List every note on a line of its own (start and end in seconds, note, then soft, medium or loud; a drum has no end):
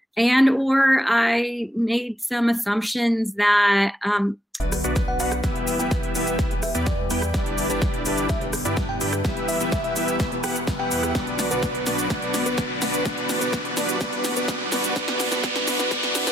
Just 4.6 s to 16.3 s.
4.60 4.82 B1 medium
4.60 4.73 B2 medium
4.60 5.42 D3 medium
4.60 5.42 F#3 medium
4.60 14.92 B3 medium
4.60 4.73 B3 medium
4.60 4.73 D4 medium
4.60 5.42 F#4 medium
4.60 4.74 F#4 medium
4.60 4.74 B4 medium
4.60 closed hi-hat soft
4.60 riser medium
4.72 cross-stick medium
4.72 open hi-hat loud
4.72 cabasa medium
4.84 5.18 B1 medium
4.84 4.96 B3 medium
4.84 4.96 D4 medium
4.84 4.96 F#4 medium
4.84 4.96 B4 medium
4.84 4.96 D5 medium
4.84 closed hi-hat medium
4.84 cabasa soft
4.95 5.40 B2 medium
4.95 5.41 B3 medium
4.95 5.41 D4 medium
4.95 5.41 F#4 medium
4.95 5.41 B4 medium
4.95 kick loud
4.95 snare soft
4.95 closed hi-hat medium
4.95 cabasa soft
5.08 5.18 F#5 medium
5.20 5.41 B1 medium
5.20 5.32 B3 medium
5.20 5.32 D4 medium
5.20 5.32 F#4 medium
5.20 5.32 B4 medium
5.20 5.32 F#5 loud
5.20 5.32 F#5 medium
5.20 open hi-hat loud
5.20 cabasa medium
5.32 cross-stick medium
5.32 closed hi-hat medium
5.32 cabasa soft
5.43 5.77 E1 loud
5.43 5.76 E3 medium
5.43 7.32 E3 medium
5.43 9.21 G3 medium
5.43 5.76 B3 medium
5.43 5.77 B3 loud
5.43 5.76 E4 medium
5.43 5.77 E4 medium
5.43 5.77 G4 medium
5.43 7.32 G4 medium
5.43 5.77 G4 medium
5.43 5.76 B4 medium
5.43 5.77 B4 medium
5.43 5.77 E5 loud
5.43 kick loud
5.43 snare medium
5.43 closed hi-hat medium
5.43 cabasa soft
5.56 closed hi-hat soft
5.67 open hi-hat loud
5.67 cabasa medium
5.79 6.13 E1 medium
5.79 5.92 E3 medium
5.79 5.92 B3 medium
5.79 6.12 B3 medium
5.79 5.92 E4 medium
5.79 6.12 E4 medium
5.79 6.12 G4 medium
5.79 5.93 G4 medium
5.79 6.12 B4 medium
5.79 5.93 B4 medium
5.79 6.12 E5 medium
5.79 5.92 G5 medium
5.79 closed hi-hat medium
5.79 cabasa soft
5.91 kick loud
5.91 snare medium
5.91 closed hi-hat medium
5.91 cabasa soft
6.03 closed hi-hat soft
6.14 6.37 E1 loud
6.14 6.48 E3 medium
6.14 6.48 B3 medium
6.14 6.36 B3 medium
6.14 6.48 E4 medium
6.14 6.36 E4 medium
6.14 6.36 G4 medium
6.14 6.48 G4 medium
6.14 6.36 B4 medium
6.14 6.48 B4 medium
6.14 6.36 E5 medium
6.14 open hi-hat loud
6.14 cabasa medium
6.27 closed hi-hat medium
6.27 cabasa soft
6.39 6.72 E1 medium
6.39 6.51 B3 medium
6.39 6.51 E4 medium
6.39 6.51 B4 medium
6.39 kick loud
6.39 snare medium
6.39 closed hi-hat medium
6.39 cabasa soft
6.50 6.64 E3 medium
6.50 6.64 B3 medium
6.50 6.64 E4 medium
6.50 6.64 G4 medium
6.50 6.64 B4 medium
6.50 closed hi-hat soft
6.63 6.75 E5 medium
6.63 cross-stick medium
6.63 open hi-hat loud
6.63 cabasa medium
6.75 7.08 E2 medium
6.75 6.87 B3 medium
6.75 6.87 E4 medium
6.75 6.87 G4 medium
6.75 6.87 B4 medium
6.75 6.87 D5 medium
6.75 closed hi-hat medium
6.75 cabasa soft
6.86 7.31 E3 medium
6.86 7.31 B3 medium
6.86 7.31 E4 medium
6.86 7.31 G4 medium
6.86 7.32 B4 medium
6.86 7.39 D5 medium
6.86 kick loud
6.86 snare medium
6.86 closed hi-hat medium
6.86 cabasa soft
7.10 7.32 E2 loud
7.10 7.22 B3 medium
7.10 7.22 E4 medium
7.10 7.22 G4 medium
7.10 7.22 B4 medium
7.10 7.22 G5 loud
7.10 open hi-hat loud
7.10 cabasa medium
7.22 cross-stick medium
7.22 closed hi-hat medium
7.22 cabasa soft
7.33 7.67 G1 loud
7.33 9.23 D3 medium
7.33 7.67 G3 medium
7.33 7.67 D4 medium
7.33 7.67 D4 loud
7.33 7.67 E4 medium
7.33 9.23 E4 medium
7.33 7.67 E4 medium
7.33 7.67 G4 medium
7.33 7.67 B4 medium
7.33 7.67 D5 loud
7.33 kick loud
7.33 snare medium
7.33 closed hi-hat medium
7.33 cabasa soft
7.46 closed hi-hat soft
7.58 open hi-hat loud
7.58 cabasa medium
7.69 8.03 G1 loud
7.69 7.83 G3 medium
7.69 7.83 D4 medium
7.69 8.03 D4 medium
7.69 7.83 E4 medium
7.69 8.03 E4 medium
7.69 8.03 G4 medium
7.69 7.83 G4 medium
7.69 7.82 B4 medium
7.69 8.03 B4 medium
7.69 7.83 B4 medium
7.69 8.03 D5 loud
7.69 closed hi-hat medium
7.69 cabasa soft
7.82 kick loud
7.82 snare medium
7.82 closed hi-hat medium
7.82 cabasa soft
7.94 closed hi-hat soft
8.05 8.27 G1 loud
8.05 8.38 G3 medium
8.05 8.38 D4 medium
8.05 8.27 D4 medium
8.05 8.38 E4 medium
8.05 8.27 E4 medium
8.05 8.27 G4 medium
8.05 8.39 G4 medium
8.05 8.27 B4 medium
8.05 8.39 B4 medium
8.05 8.27 D5 medium
8.05 open hi-hat loud
8.05 cabasa medium
8.17 closed hi-hat medium
8.17 cabasa soft
8.29 8.63 G1 medium
8.29 8.41 D4 medium
8.29 8.41 E4 medium
8.29 8.41 B4 medium
8.29 8.41 D5 medium
8.29 8.42 E5 medium
8.29 kick loud
8.29 snare medium
8.29 closed hi-hat medium
8.29 cabasa soft
8.41 8.54 G3 medium
8.41 8.54 D4 medium
8.41 8.54 E4 medium
8.41 8.54 G4 medium
8.41 8.55 B4 medium
8.41 closed hi-hat soft
8.53 cross-stick medium
8.53 open hi-hat loud
8.53 cabasa medium
8.65 8.98 G2 medium
8.65 8.77 D4 medium
8.65 8.77 E4 medium
8.65 8.77 G4 medium
8.65 8.77 B4 medium
8.65 8.77 D5 medium
8.65 closed hi-hat medium
8.65 cabasa soft
8.76 9.21 G3 medium
8.76 9.22 D4 medium
8.76 9.22 E4 medium
8.76 9.22 G4 medium
8.76 9.22 B4 medium
8.76 kick loud
8.76 snare medium
8.76 closed hi-hat medium
8.76 cabasa soft
8.89 8.98 G5 medium
9.01 9.22 G2 medium
9.01 9.13 D4 loud
9.01 9.13 E4 medium
9.01 9.13 G4 medium
9.01 9.13 B4 medium
9.01 9.13 G5 loud
9.01 open hi-hat loud
9.01 cabasa medium
9.13 cross-stick medium
9.13 closed hi-hat soft
9.13 cabasa soft
9.24 9.58 E1 loud
9.24 9.57 E3 medium
9.24 11.13 E3 medium
9.24 11.13 G3 medium
9.24 9.57 B3 medium
9.24 9.57 B3 loud
9.24 9.57 E4 medium
9.24 9.57 G4 medium
9.24 11.13 G4 medium
9.24 9.58 G4 medium
9.24 9.57 B4 medium
9.24 9.58 B4 medium
9.24 9.57 E5 loud
9.24 kick loud
9.24 snare medium
9.24 closed hi-hat medium
9.24 cabasa soft
9.37 closed hi-hat soft
9.48 9.61 E5 medium
9.48 open hi-hat loud
9.48 cabasa medium
9.59 9.94 E1 loud
9.59 9.73 E3 medium
9.59 9.93 B3 medium
9.59 9.73 B3 medium
9.59 9.73 E4 medium
9.59 9.93 E4 medium
9.59 9.93 G4 medium
9.59 9.73 G4 medium
9.59 9.93 B4 medium
9.59 9.74 B4 medium
9.59 9.93 E5 medium
9.59 closed hi-hat medium
9.59 cabasa soft
9.72 9.80 E5 medium
9.72 kick loud
9.72 snare medium
9.72 closed hi-hat medium
9.72 cabasa soft
9.84 9.92 E5 medium
9.84 closed hi-hat soft
9.95 10.18 E1 loud
9.95 10.29 E3 medium
9.95 10.29 B3 medium
9.95 10.17 B3 medium
9.95 10.29 E4 medium
9.95 10.17 E4 medium
9.95 10.17 G4 medium
9.95 10.29 G4 medium
9.95 10.17 B4 medium
9.95 10.29 B4 medium
9.95 10.17 E5 medium
9.95 open hi-hat loud
9.95 cabasa medium
10.08 closed hi-hat soft
10.08 cabasa soft
10.20 10.41 E1 loud
10.20 kick loud
10.20 snare medium
10.20 closed hi-hat medium
10.20 cabasa soft
10.31 10.44 E3 medium
10.31 10.45 B3 medium
10.31 10.45 E4 medium
10.31 10.45 G4 medium
10.31 10.45 B4 medium
10.31 closed hi-hat soft
10.44 10.77 E1 medium
10.44 10.56 B3 medium
10.44 10.56 E4 medium
10.44 10.56 G4 medium
10.44 10.56 B4 medium
10.44 10.56 F#5 loud
10.44 10.56 G5 medium
10.44 cross-stick medium
10.44 open hi-hat loud
10.44 cabasa medium
10.56 closed hi-hat soft
10.56 cabasa soft
10.67 11.12 E3 medium
10.67 11.12 B3 medium
10.67 11.12 E4 medium
10.67 11.12 G4 medium
10.67 11.12 B4 medium
10.67 kick loud
10.67 snare medium
10.67 closed hi-hat medium
10.67 cabasa soft
10.79 10.89 E1 medium
10.79 10.89 B3 medium
10.79 10.89 E4 medium
10.79 10.89 G4 medium
10.79 10.89 B4 medium
10.79 10.89 F#5 loud
10.79 11.15 G5 medium
10.91 11.13 E2 loud
10.91 11.12 B3 medium
10.91 11.12 E4 medium
10.91 11.12 G4 medium
10.91 11.12 B4 medium
10.91 11.12 F#5 medium
10.91 open hi-hat loud
10.91 cabasa medium
11.03 cross-stick medium
11.03 closed hi-hat soft
11.03 cabasa soft
11.14 11.48 B1 loud
11.14 11.48 B2 medium
11.14 13.04 D3 medium
11.14 13.04 F#3 medium
11.14 11.48 B3 medium
11.14 11.48 D4 medium
11.14 13.04 F#4 medium
11.14 11.48 F#4 medium
11.14 11.48 B4 medium
11.14 11.48 D5 loud
11.14 kick loud
11.14 snare medium
11.14 closed hi-hat medium
11.14 cabasa soft
11.27 closed hi-hat soft
11.39 snare medium
11.39 open hi-hat loud
11.39 cabasa medium
11.50 11.84 B1 loud
11.50 11.64 B2 medium
11.50 11.64 B3 medium
11.50 11.84 B3 medium
11.50 11.64 D4 medium
11.50 11.84 D4 medium
11.50 11.84 F#4 medium
11.50 11.64 F#4 medium
11.50 11.63 B4 medium
11.50 11.84 B4 medium
11.50 11.64 B4 medium
11.50 11.84 D5 medium
11.50 closed hi-hat soft
11.50 cabasa soft
11.63 kick loud
11.63 snare medium
11.63 closed hi-hat medium
11.63 cabasa soft
11.75 closed hi-hat soft
11.86 12.08 B1 loud
11.86 12.08 B2 medium
11.86 12.08 B3 medium
11.86 12.08 D4 medium
11.86 12.08 F#4 medium
11.86 12.09 F#4 medium
11.86 12.08 B4 medium
11.86 12.09 B4 medium
11.86 12.08 D5 medium
11.86 snare medium
11.86 open hi-hat loud
11.86 cabasa medium
11.98 closed hi-hat soft
11.98 cabasa soft
12.10 12.44 B1 loud
12.10 12.43 B2 medium
12.10 12.43 B3 medium
12.10 12.43 D4 medium
12.10 12.43 F#4 medium
12.10 12.43 B4 medium
12.10 kick loud
12.10 snare medium
12.10 closed hi-hat medium
12.10 cabasa soft
12.22 closed hi-hat soft
12.34 snare medium
12.34 open hi-hat loud
12.34 cabasa medium
12.45 12.79 B1 medium
12.45 12.59 B2 medium
12.45 12.59 B3 medium
12.45 12.79 B3 medium
12.45 12.59 D4 medium
12.45 12.79 D4 medium
12.45 12.79 F#4 medium
12.45 12.59 F#4 medium
12.45 12.58 B4 medium
12.45 12.79 B4 medium
12.45 12.59 B4 medium
12.45 12.79 D5 medium
12.45 closed hi-hat soft
12.45 cabasa soft
12.58 kick loud
12.58 snare medium
12.58 closed hi-hat medium
12.58 cabasa soft
12.81 13.03 B1 loud
12.81 13.03 B2 medium
12.81 13.03 B3 medium
12.81 13.04 D4 medium
12.81 13.03 D4 medium
12.81 13.03 F#4 medium
12.81 13.04 F#4 medium
12.81 13.03 B4 medium
12.81 13.04 B4 medium
12.81 13.03 D5 medium
12.81 snare medium
12.81 open hi-hat loud
12.81 cabasa medium
12.94 closed hi-hat medium
12.94 cabasa soft
13.05 13.39 E1 loud
13.05 13.38 B2 medium
13.05 14.94 E3 medium
13.05 16.32 G3 medium
13.05 13.38 B3 medium
13.05 13.38 D4 medium
13.05 13.38 F#4 medium
13.05 13.38 B4 medium
13.05 13.39 B4 medium
13.05 kick loud
13.05 snare medium
13.05 closed hi-hat medium
13.05 cabasa soft
13.18 closed hi-hat soft
13.29 snare medium
13.29 open hi-hat loud
13.29 cabasa medium
13.40 13.75 E1 medium
13.40 13.54 B2 medium
13.40 13.54 B3 medium
13.40 13.74 B3 medium
13.40 13.54 D4 medium
13.40 13.74 D4 medium
13.40 13.74 F#4 medium
13.40 13.54 F#4 medium
13.40 13.74 B4 medium
13.40 13.53 B4 medium
13.40 13.55 B4 medium
13.40 13.74 D5 medium
13.40 closed hi-hat medium
13.40 cabasa soft
13.53 kick loud
13.53 snare medium
13.53 closed hi-hat medium
13.53 cabasa soft
13.65 closed hi-hat soft
13.76 13.98 E1 loud
13.76 13.99 B2 medium
13.76 13.99 B3 medium
13.76 13.98 B3 medium
13.76 13.99 D4 medium
13.76 13.98 D4 medium
13.76 13.98 F#4 medium
13.76 13.99 F#4 medium
13.76 13.98 B4 medium
13.76 13.99 B4 medium
13.76 13.98 D5 medium
13.76 snare medium
13.76 open hi-hat loud
13.76 cabasa medium
13.89 closed hi-hat medium
13.89 cabasa soft
14.00 14.34 E1 loud
14.00 14.33 B2 medium
14.00 14.33 B3 medium
14.00 14.34 B3 medium
14.00 14.34 D4 medium
14.00 14.34 F#4 medium
14.00 14.34 B4 medium
14.00 kick loud
14.00 snare medium
14.00 closed hi-hat medium
14.00 cabasa soft
14.13 closed hi-hat soft
14.24 snare medium
14.24 open hi-hat loud
14.24 cabasa medium
14.36 14.70 E1 loud
14.36 14.49 B2 medium
14.36 14.49 B3 medium
14.36 14.69 B3 medium
14.36 14.49 D4 medium
14.36 14.69 D4 medium
14.36 14.69 F#4 medium
14.36 14.50 F#4 medium
14.36 14.69 B4 medium
14.36 14.49 B4 medium
14.36 14.50 B4 medium
14.36 14.69 D5 medium
14.36 closed hi-hat medium
14.36 cabasa soft
14.48 kick loud
14.48 snare medium
14.48 closed hi-hat medium
14.48 cabasa soft
14.72 14.94 G1 loud
14.72 14.94 B2 medium
14.72 14.94 B3 medium
14.72 14.93 B3 medium
14.72 14.94 D4 medium
14.72 14.93 D4 medium
14.72 14.93 F#4 medium
14.72 14.94 F#4 medium
14.72 14.93 B4 medium
14.72 14.94 B4 medium
14.72 14.93 D5 medium
14.72 snare medium
14.72 open hi-hat loud
14.72 cabasa medium
14.84 closed hi-hat medium
14.84 cabasa soft
14.95 15.29 G1 loud
14.95 15.29 B2 medium
14.95 16.32 D3 medium
14.95 15.29 B3 loud
14.95 15.29 B3 medium
14.95 16.32 B3 medium
14.95 15.29 D4 medium
14.95 16.32 E4 medium
14.95 15.29 F#4 medium
14.95 15.29 B4 medium
14.95 15.29 D5 loud
14.95 kick loud
14.95 snare loud
14.95 closed hi-hat medium
14.95 cabasa soft
15.08 snare medium
15.08 closed hi-hat soft
15.20 snare medium
15.20 open hi-hat loud
15.20 cabasa medium
15.31 15.41 G1 loud
15.31 15.41 B2 medium
15.31 15.42 B3 medium
15.31 15.42 D4 medium
15.31 15.42 F#4 medium
15.31 15.42 B4 medium
15.31 15.42 D5 medium
15.31 snare medium
15.31 closed hi-hat medium
15.31 cabasa soft
15.43 15.77 G1 loud
15.43 15.76 B2 medium
15.43 15.76 B3 medium
15.43 15.76 D4 medium
15.43 15.77 F#4 medium
15.43 15.77 B4 medium
15.43 kick loud
15.43 snare loud
15.43 closed hi-hat medium
15.43 cabasa soft
15.56 snare medium
15.56 closed hi-hat soft
15.67 snare medium
15.67 open hi-hat loud
15.67 cabasa medium
15.79 15.89 G1 loud
15.79 15.89 B2 medium
15.79 15.89 B3 medium
15.79 15.89 D4 medium
15.79 15.89 F#4 medium
15.79 15.89 B4 medium
15.79 15.90 B4 medium
15.79 15.89 D5 loud
15.79 snare medium
15.79 cabasa soft
15.90 16.25 G1 loud
15.90 16.24 B2 medium
15.90 16.24 B3 medium
15.90 16.24 B3 loud
15.90 16.24 D4 medium
15.90 16.24 F#4 medium
15.90 16.24 B4 medium
15.90 16.24 D5 loud
15.90 kick loud
15.90 snare loud
15.90 closed hi-hat medium
15.90 cabasa soft
16.03 snare medium
16.03 closed hi-hat soft
16.15 snare loud
16.15 open hi-hat loud
16.15 cabasa medium
16.26 16.32 G1 loud
16.26 16.32 B2 medium
16.26 16.32 B3 medium
16.26 16.32 D4 medium
16.26 16.32 F#4 medium
16.26 16.32 B4 medium
16.26 16.32 D5 medium
16.26 snare medium
16.26 closed hi-hat medium
16.26 cabasa soft